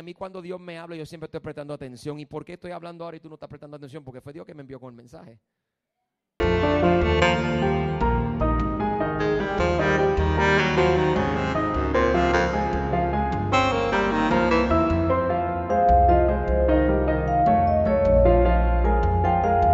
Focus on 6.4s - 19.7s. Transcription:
Already playing: F3 A3 F4 F5
6.42 F2
6.63 D3 D4 D5
6.82 F3 F4 F5
7.01 D#2 A3
7.22 F3 A#3 A#4 A#5
7.61 G3 G4 G5
8.01 A#1 A#3 A#4 A#5
8.40 A#1 D#4 D#5 D#6
8.60 G#1
8.79 G#3 G#4 G#5
9.00 D#3 D#4 D#5
9.19 G#3
9.40 G3 G4 G5
9.58 D#2 F3
9.79 D#3 G3 D#4 D#5
9.98 A#2 G3 G4 G5
10.17 D#2 D#3
10.37 G3 A#3 A#4 A#5
10.59 F#3
10.76 F3 F#3 F#4 F#5
10.97 D#3
11.15 G#1 C#3 G#3 G#4 G#5
11.36 C3
11.55 D#2 D#4 D#5 D#6
11.74 C#2 F#2
11.94 A#2 C4 C5 C6
12.14 C3 F3 F4 F5
12.33 F2
12.53 G#3 G#4 G#5
12.73 C#2
12.92 F3 F4 F5
13.13 G#3 G#4 G#5
13.32 G1
13.52 C4 C#4 C#5 C#6
13.72 A#3
13.92 G3 A#3 A#4 A#5
14.12 D#3
14.30 C2 F3 A#3 A#4 A#5
14.51 E3
14.70 E2 E4 E5 E6
14.90 F2
15.10 C4 C5 C6
15.29 F3 F4 F5
15.69 G#3 G#4 C5 F5
15.89 C2
16.08 F3 F4 D#5 F5
16.28 G#3 G#4 C5
16.48 C2
16.68 D#3 D#4 D#5
16.88 G3 G4 A#4
17.08 D#3 D#4 D#5
17.28 F5
17.46 F2 A3 A4 C#5
17.67 D#5
17.85 B1 A3 A4 C#5
18.05 A#1
18.25 F3 F4 F5
18.45 F3 F4 F5
18.84 G#3 G#4 A#4 G#5
19.03 F2
19.24 F3 F4 F5 G5
19.43 G#3 G#4 A#4 F5
19.62 D#2

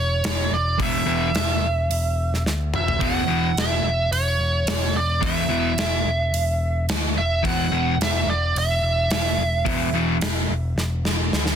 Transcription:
Already playing: E1 C#5
0.24 E1, snare, open hi-hat
0.51 E1 D5
0.79 E1 E2 B2 E3 E5, kick, open hi-hat
1.06 E1 E2 B2 E3
1.34 E1, snare, open hi-hat
1.62 E1
1.90 E1, open hi-hat
2.34 snare
2.45 D2, snare
2.74 E1 E5, mid tom
2.88 floor tom
3.01 E1 E2 B2 E3 F#5, kick, open hi-hat
3.27 E1 E2 B2 E3
3.55 E1 E5, snare, open hi-hat
3.83 E1
4.11 E1 C#5, open hi-hat
4.39 E1
4.66 E1, snare, open hi-hat
4.93 E1 D5
5.21 E1 E2 B2 E3 E5, kick, open hi-hat
5.48 E1 E2 B2 E3
5.77 E1, snare, open hi-hat
6.05 E1
6.32 E1, open hi-hat
6.89 D2, snare, open hi-hat
7.17 E1 E5
7.43 E1 E2 B2 E3 F#5, kick, open hi-hat
7.72 E1 E2 B2 E3
7.99 E1, snare, open hi-hat
8.03 E5
8.26 E1 D5
8.55 E1 E5, open hi-hat
8.82 E1
9.10 E1, snare, open hi-hat
9.39 E1
9.65 E1 E2 B2 E3, kick, open hi-hat
9.94 E1 E2 B2 E3
10.21 E1, snare, open hi-hat
10.49 E1
10.76 E1, snare
11.05 snare
11.32 D2, snare
11.46 snare

